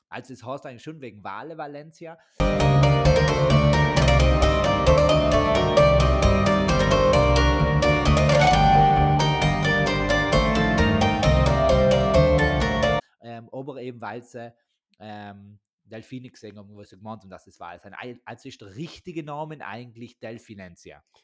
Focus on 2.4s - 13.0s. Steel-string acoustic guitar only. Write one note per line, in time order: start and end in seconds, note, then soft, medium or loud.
2.40 2.57 G3 medium
2.40 2.57 D4 soft
2.40 2.72 G4 soft
2.40 2.73 A#4 medium
2.59 2.80 D4 medium
2.81 3.00 D4 soft
2.81 3.00 G4 soft
2.81 3.00 A#4 medium
3.04 3.49 D3 medium
3.28 3.64 D4 medium
3.28 3.64 F#4 soft
3.28 3.64 A4 medium
3.50 3.95 A3 medium
3.74 3.92 D4 soft
3.74 3.92 F#4 soft
3.74 3.92 A4 medium
3.97 4.41 C3 medium
4.18 4.55 C4 soft
4.18 4.55 D#4 soft
4.18 4.55 G4 medium
4.42 4.86 G3 medium
4.65 4.83 C4 soft
4.65 4.83 D#4 soft
4.65 4.83 G4 medium
4.87 5.31 D3 medium
5.09 5.32 A3 soft
5.09 5.46 D4 soft
5.09 5.46 F#4 medium
5.33 5.54 A3 medium
5.55 5.74 A3 soft
5.55 5.74 D4 soft
5.55 5.74 F#4 medium
5.79 6.22 C3 medium
6.00 6.37 C4 medium
6.00 6.37 D#4 soft
6.00 6.37 G4 medium
6.24 6.68 G3 medium
6.46 6.64 C4 soft
6.46 6.64 D#4 soft
6.46 6.65 G4 medium
6.69 7.13 G3 medium
6.92 7.28 D4 soft
6.92 7.28 G4 soft
6.92 7.28 A#4 medium
7.15 7.59 D3 medium
7.37 7.55 D4 soft
7.37 7.56 G4 soft
7.37 7.56 A#4 medium
7.60 8.04 D3 medium
7.83 8.19 D4 soft
7.83 8.19 F#4 soft
7.83 8.20 A4 medium
8.06 8.50 A3 medium
8.28 8.46 D4 soft
8.28 8.46 F#4 soft
8.28 8.47 A4 medium
8.51 8.95 G3 medium
8.75 9.11 D4 soft
8.75 9.11 G4 soft
8.75 9.11 A#4 medium
8.96 9.40 D3 medium
9.19 9.37 D4 soft
9.19 9.38 G4 soft
9.19 9.38 A#4 medium
9.41 9.86 G3 medium
9.65 10.01 D4 soft
9.65 10.01 G4 soft
9.65 10.01 A#4 medium
9.88 10.32 D3 medium
10.10 10.28 D4 soft
10.10 10.28 G4 soft
10.10 10.28 A#4 medium
10.33 10.77 A3 medium
10.56 10.92 D#4 soft
10.56 10.92 A4 soft
10.56 10.93 C5 medium
10.79 11.23 A3 medium
11.02 11.20 D#4 soft
11.02 11.20 A4 soft
11.02 11.20 C5 soft
11.25 11.69 C4 medium
11.47 11.83 G4 soft
11.47 11.84 C5 soft
11.47 11.84 E5 medium
11.71 12.14 G3 medium
11.92 12.10 G4 soft
11.92 12.10 C5 soft
11.92 12.11 E5 soft
12.15 12.59 D4 medium
12.36 12.73 A4 soft
12.36 12.74 D5 soft
12.36 12.74 F#5 medium
12.60 13.00 A3 medium
12.82 13.00 A4 soft
12.82 13.00 D5 soft
12.82 13.00 F#5 medium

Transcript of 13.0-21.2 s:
ähm, aber eben weil sie ähm, Delfine gesehen haben, wo sie gemeint haben, dass es. Ei- Also ist der richtige Name eigentlich Delfinencia.